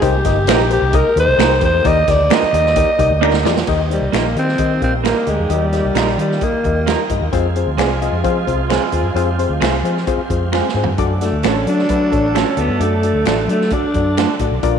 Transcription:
Already playing: G#3
0.02 C2 C3 A#3 D#4 G4 A#4 C5, kick, closed hi-hat
0.25 G1 D#4 G4 A#4 D#5, kick, snare, closed hi-hat
0.47 A#1 A#3 D#4 G4 A#4 C5, finger snap, snare, closed hi-hat
0.59 snare
0.70 D#4 G4 A#4 C5, closed hi-hat
0.82 C2
0.93 D#4 G4 A#4 D#5, kick, closed hi-hat
1.16 D#2 D#4 G4 A#4 C5, closed hi-hat
1.27 C2
1.38 C2 A#3 D#4 G4 A#4 C5, finger snap, snare, closed hi-hat
1.61 E2 D#4 G4 A#4 C5, kick, closed hi-hat
1.65 C5
1.85 D#2 D#3 D#4 G4 A#4 D5 D#5, kick, closed hi-hat
2.08 D2 D#4 G4 A#4 D5, kick, snare, closed hi-hat
2.30 A#3 D4 D#4 G4 A#4 D5 D#5, finger snap, snare, closed hi-hat
2.42 muted fingered electric bass stroke, snare
2.53 D#2 D#4 G4 A#4 D5, closed hi-hat
2.66 snare
2.76 D#4 G4 A#4 D5, kick, closed hi-hat
2.99 C2 D#4 G4 A#4 D5, kick, closed hi-hat
3.11 D2
3.21 A#3 D4 D#4 G4 A#4 D5, finger snap
3.33 snare
3.45 E2 D#4 G4 A#4 D5, snare
3.57 snare
3.67 D#2 D#3 G3 A#3 D#4 G4 A#4 D#5, kick, crash
3.90 G3 D#4 G4 A#4 C5, closed hi-hat
4.01 C2
4.12 A#1 A#3 D#4 G4 A#4 D#5, finger snap, snare, closed hi-hat
4.35 D#3 C4 D#4 G4 A#4 D#5, closed hi-hat
4.48 snare
4.58 D#3 G3 A#3 D#4 G4 A#4 D#5, kick, closed hi-hat
4.81 A#1 C4 D#4 G4 A#4 F5, kick, closed hi-hat
5.04 A#3 D#4 G4 A#4 D#5, finger snap, snare, closed hi-hat
5.27 D2 G#3 D#4 G4 A#4 D#5, closed hi-hat
5.39 E2
5.50 D#2 D#3 G3 D#4 F4 G4 A#4 D#5, closed hi-hat
5.73 D#4 G4 A#4 D#5, snare, closed hi-hat
5.84 C2
5.95 A#1 A#3 D#4 G4 A#4 D#5, finger snap, snare, closed hi-hat
6.07 snare
6.18 D#3 G3 D#4 G4 A#4 D#5, closed hi-hat
6.31 snare
6.41 A#3 D#4 G4 A#4 D#5, kick, closed hi-hat
6.53 muted fingered electric bass stroke
6.64 D#2 D#4 G4 A#4 D#5, kick, closed hi-hat
6.86 A#3 D#4 G4 A#4 D#5, finger snap, snare, closed hi-hat
7.09 G2 D#4 G4 A#4 D#5, kick, closed hi-hat
7.21 D#2
7.31 F2 C3 F3 G#3 C4 F4 G#4 C5, kick, closed hi-hat
7.56 C4 F4 G#4 C5, closed hi-hat
7.66 D2
7.77 C2 G#3 C4 F4 G#4 D5, finger snap, snare, closed hi-hat
8.01 C4 F4 G#4 D#5, closed hi-hat
8.12 F2
8.24 F3 C4 F4 G#4 C5, kick, closed hi-hat
8.47 C2 C4 F4 G#4 C5, kick, closed hi-hat
8.70 G#3 C4 F4 G#4 C5, finger snap, snare, closed hi-hat
8.92 D#2 C4 F4 G#4 C5, closed hi-hat
9.03 F#2
9.14 F2 C4 F4 G4 G#4 C5, closed hi-hat
9.39 C4 F4 G#4 C5, closed hi-hat
9.49 D2
9.61 C2 G#3 C4 F4 G#4 C5, finger snap, snare, closed hi-hat
9.73 snare
9.83 F3 C4 F4 G#4 C5, closed hi-hat
9.97 snare
10.07 C4 F4 G#4 C5, kick, closed hi-hat
10.18 muted fingered electric bass stroke
10.30 F2 C4 F4 G#4 C5, kick, closed hi-hat
10.52 G#3 C4 F4 G#4 C5, finger snap, snare
10.69 snare
10.74 G#2 C4 F4 G#4 C5
10.84 G2, floor tom
10.98 F#2 D3 F#3 A3 D4 F#4 A4 D5, kick, closed hi-hat
11.21 A3 D4 F#4 A4 D5, snare, closed hi-hat
11.32 D2
11.43 A1 A3 C#4 D4 F#4 A4 D5, finger snap, snare, closed hi-hat
11.67 F#3 D4 F#4 A4 D5, closed hi-hat
11.79 snare
11.89 F#3 D4 F#4 A4 B4, kick, closed hi-hat
12.11 A1 D4 F#4 A4 C#5, kick, closed hi-hat
12.34 A3 C#4 D4 F#4 A4 C#5, finger snap, snare, closed hi-hat
12.57 D2 B3 D4 F#4 A4 D5, closed hi-hat
12.68 G2
12.80 F#2 A3 D4 F#4 A4 D5, closed hi-hat
13.03 D4 F#4 A4 D5, closed hi-hat
13.13 D2
13.25 A1 A3 D4 F#4 A4 D5, finger snap, snare, closed hi-hat
13.48 F#3 A3 D4 F#4 A4 D5, closed hi-hat
13.61 snare
13.70 D4 F#4 A4 D5, kick, closed hi-hat
13.83 muted fingered electric bass stroke
13.94 F#2 D4 F#4 A4 D5, kick, closed hi-hat
14.17 A3 D4 F#4 A4 D5, finger snap, snare, closed hi-hat
14.39 A2 D4 F#4 A4 D5, kick, closed hi-hat
14.52 B1
14.63 A#1 A#2 F3 A#3 D4 F4 A#4 D5, kick, closed hi-hat

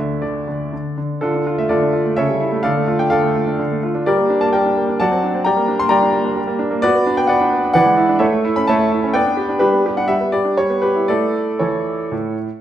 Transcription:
Already playing: D2 D3 D4 A4 E5
0.22 D3 D5
0.48 D3
0.73 D3
0.98 D3
1.21 D3 D4 F4 A4
1.35 D4
1.47 F4
1.58 A3 E5
1.69 D3 F4 A4 D5
1.83 D4
1.93 F4
2.06 A3
2.16 C#3 A4 C#5 E5
2.29 G3
2.41 E4
2.52 A3
2.63 D3 A4 D5 F5
2.77 A3
2.88 F4
2.99 D4 G5
3.10 D3 A4 D5 F5
3.24 A3
3.36 F4
3.47 D4
3.59 D3
3.72 A3
3.83 F4
3.95 D4
4.06 G3 G4 A#4 D5
4.19 A#3
4.30 D4
4.41 A#3 A5
4.53 G3 A#4 D5 G5
4.66 D4
4.77 A#3
4.89 D4
5.00 F#3 D5 F#5 A5
5.11 C4
5.23 D4
5.35 C4
5.45 G3 D5 G5 A#5
5.57 A#3
5.68 D4
5.79 A#3 C6
5.89 G3 D5 G5 A#5
6.02 D4
6.13 A#3
6.25 D4
6.36 G3
6.47 A#3
6.59 D4
6.71 A#3
6.82 B3 F#4 B4 D5
6.95 B3
7.07 D4
7.17 B3 G5
7.27 B3 B4 D5 F#5
7.41 D4
7.52 B3
7.64 D4
7.73 E3 B4 D5 F#5
7.86 G#3
7.97 E4
8.09 D4
8.19 A3 A4 C#5 E5
8.33 A3
8.45 E4
8.56 C#4 B5
8.67 A3 C#5 E5 A5
8.79 A3
8.92 E4
9.04 C#4
9.14 B3 B4 D5 G5
9.26 D4
9.37 G4
9.49 D4
9.59 G3 D4 G4 B4
9.73 B3
9.86 G4
9.97 D4 F#5
10.08 G3 E5
10.21 B3
10.32 G4 D5
10.45 D4
10.57 G3 C#5
10.70 B3
10.82 G4 B4
10.95 E4
11.08 A3 E4 A4 D5
11.59 E3 E4 A4 C#5
12.12 A2

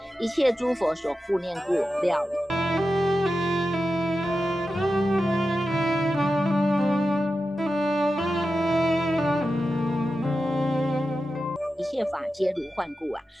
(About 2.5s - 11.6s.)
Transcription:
Already playing: F2 C3 A3 E4
2.77 G4
3.26 F4
3.73 E4
4.23 C2 F4
4.71 G2 G4
5.14 G4
5.19 C3 F4
5.61 F4
5.67 D3 E4
6.17 D4
6.21 G3
6.46 E4
6.50 D4
6.78 C4 D4
7.58 E4
7.67 D4
8.18 F2 F4
8.43 E4
8.70 C3
9.18 D3 D4
9.43 A#3
9.71 A4
10.22 D3 C4
11.35 C5

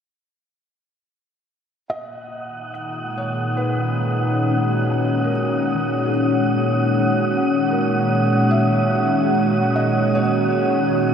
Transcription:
1.90 A#2 D#5 F#5 D#6
2.39 D#3
2.69 G#3
3.18 C#5
3.55 C#4 B4
4.05 F#4
4.51 C#4
4.90 G#5
5.24 A#4
5.58 D#6
5.75 D#3
6.05 G#4
7.71 A#4
8.51 E5
9.76 D#5
10.15 C#5

